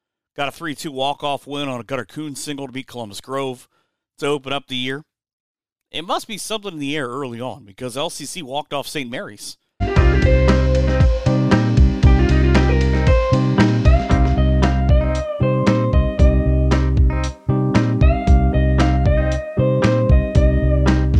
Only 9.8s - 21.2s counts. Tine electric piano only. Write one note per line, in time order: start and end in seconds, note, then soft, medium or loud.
9.80 9.90 B3 medium
9.80 9.91 D4 medium
9.80 9.91 F4 medium
9.80 9.91 G4 medium
9.97 10.92 G3 medium
9.97 10.92 C4 medium
9.97 10.92 D#4 medium
9.97 10.92 G4 medium
11.26 11.98 G3 loud
11.26 11.98 C4 medium
11.26 11.98 D#4 medium
11.26 11.98 G4 loud
12.04 13.00 G3 medium
12.04 13.00 C4 medium
12.04 13.00 D#4 medium
12.04 13.00 G4 medium
13.33 14.05 G3 medium
13.33 14.05 C4 medium
13.33 14.05 D#4 medium
13.33 14.05 G4 medium
14.11 15.07 G3 medium
14.11 15.07 C4 medium
14.11 15.07 D#4 medium
14.11 15.07 G4 medium
15.40 16.13 G3 medium
15.40 16.13 C4 medium
15.40 16.13 D#4 medium
15.40 16.13 G4 medium
16.19 17.15 G3 medium
16.19 17.16 C4 medium
16.19 17.15 D#4 medium
16.19 17.15 G4 medium
17.49 18.21 G3 medium
17.49 18.21 C4 medium
17.49 18.21 D#4 medium
17.49 18.21 G4 loud
18.27 19.23 G3 medium
18.27 19.23 C4 medium
18.27 19.23 D#4 medium
18.27 19.23 G4 medium
19.57 20.29 G3 medium
19.57 20.29 C4 medium
19.57 20.29 D#4 medium
19.57 20.29 G4 medium
20.35 21.19 G3 medium
20.35 21.19 C4 medium
20.35 21.19 D#4 medium
20.35 21.19 G4 medium